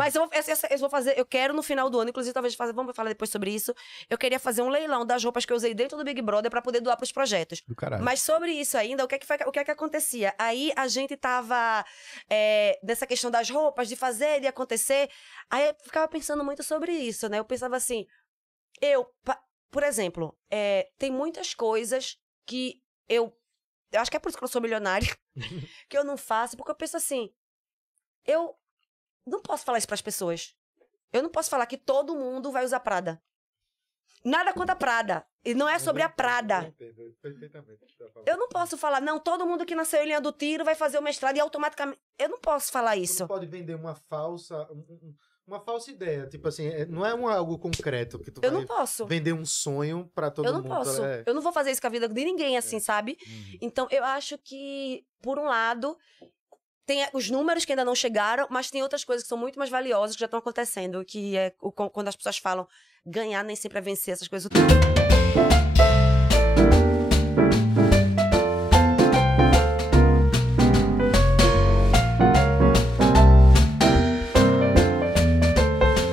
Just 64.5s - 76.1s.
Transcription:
Already playing: upright bass F2
64.55 grand piano D#3 A3 C4 F4, snare
64.68 upright bass D#2, grand piano C5, hi-hat pedal, high tom
64.82 floor tom
64.96 grand piano D5, floor tom
65.09 upright bass F2, grand piano A4 C5, brush sweep, kick, snare, crash
65.35 grand piano D3 A3 C4 F4 E5, muted upright bass stroke
65.50 upright bass D2, grand piano F5, kick, snare, hi-hat pedal
65.75 grand piano E5, kick, crash
65.80 grand piano A4 C5
65.90 upright bass C2, brush sweep
66.30 upright bass A1, grand piano D5, kick, snare, hi-hat pedal
66.34 grand piano A4
66.56 grand piano D3 G3 A#3 E4, snare
66.71 upright bass E2, grand piano A#3 D4 G4, brush sweep, kick, snare
67.11 upright bass D2, kick, snare, hi-hat pedal
67.37 grand piano C#3 G3 A3 E4
67.51 upright bass A2, brush sweep, kick, snare
67.76 grand piano C#3 G3 A3 E4
67.91 upright bass G2, grand piano D5, kick, snare, hi-hat pedal
68.18 grand piano E5, snare
68.31 upright bass F2, grand piano F4 A4 D5, brush sweep, kick, snare
68.71 upright bass E2, grand piano C5 F5 A5, kick, snare, hi-hat pedal
68.98 grand piano D3 A3 C4 F4, muted upright bass stroke, snare
69.12 upright bass C2, grand piano G5, brush sweep, kick, snare
69.16 grand piano C5
69.38 grand piano D3 A3 C4 F4 G5
69.52 upright bass D2, grand piano A4 C5 F5, kick, snare, hi-hat pedal
69.79 snare
69.92 upright bass C#2, grand piano C#3 G#3 B3 F4 A#4, brush sweep, kick, snare
70.32 upright bass B1, kick, snare, hi-hat pedal
70.58 grand piano C#3 G#3 B3 G4, snare
70.73 upright bass G1, brush sweep, kick, snare
71.00 grand piano B4
71.13 upright bass F1, grand piano C#5, kick, snare, hi-hat pedal
71.38 grand piano A#4 C#5, snare, ride
71.43 grand piano F4
71.54 upright bass F#1, brush sweep
71.93 upright bass A#1, grand piano F5, kick, snare, hi-hat pedal
72.19 grand piano C#3 F#3 A#3 F4 F#5
72.34 upright bass C#2, grand piano A#4 C#5 F5, brush sweep, kick, snare
72.60 grand piano C#3 F#3 A#3 C#4
72.74 upright bass A#1, kick, snare, hi-hat pedal
72.99 grand piano C3 G3 A#3 C4 G#5, snare
73.15 upright bass C2, grand piano E5 A5, brush sweep, kick, snare
73.54 upright bass D2, kick, snare, hi-hat pedal
73.80 grand piano C3 G3 A#3 E4 A#4 E5 G5, snare, ride
73.95 upright bass E2, brush sweep
74.20 muted upright bass stroke
74.35 upright bass G2, grand piano C3 G3 A#3 C4 C5, kick, snare, hi-hat pedal
74.61 grand piano D5
74.75 upright bass F2, grand piano D3 A3 C4 F4 A4 C5, brush sweep, kick, snare
75.02 grand piano D5
75.15 upright bass E2, grand piano D5, kick, snare, hi-hat pedal
75.42 grand piano D5, snare
75.55 upright bass D2, grand piano A4 C5, brush sweep, kick, snare
75.81 grand piano A4 C5, kick
75.96 upright bass F2, kick, snare, hi-hat pedal

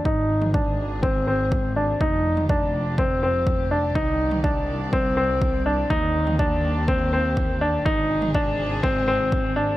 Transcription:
Already playing: string section D#3
0.04 double bass section G#1, string section C3 G#3 C4 G#4, grand piano D#4, kick
0.42 mid tom
0.54 grand piano D4, kick
1.03 grand piano C4, kick
1.27 grand piano C4
1.52 kick
1.76 grand piano D4
2.00 double bass section F1, string section G3 G#3 F4 G4, grand piano D#4, kick
2.37 mid tom
2.49 grand piano D4, kick
2.98 grand piano C4, kick
3.23 grand piano C4
3.47 kick
3.71 grand piano D4
3.94 double bass section C2, string section D#3 G3 C4 D5, grand piano D#4, kick
4.31 mid tom
4.44 grand piano D4, kick
4.93 grand piano C4, kick
5.17 grand piano C4
5.42 kick
5.66 grand piano D4
5.89 double bass section D#2, string section G3 A#3 G4, grand piano D#4, kick
6.27 mid tom
6.39 grand piano D4, kick
6.88 grand piano C4, kick
7.13 grand piano C4
7.37 kick
7.61 grand piano D4
7.85 double bass section G#1, string section C3 G#3 C4 G#4, grand piano D#4, kick
8.22 mid tom
8.35 grand piano D4, kick
8.83 grand piano C4, kick
9.08 grand piano C4
9.32 kick
9.56 grand piano D4

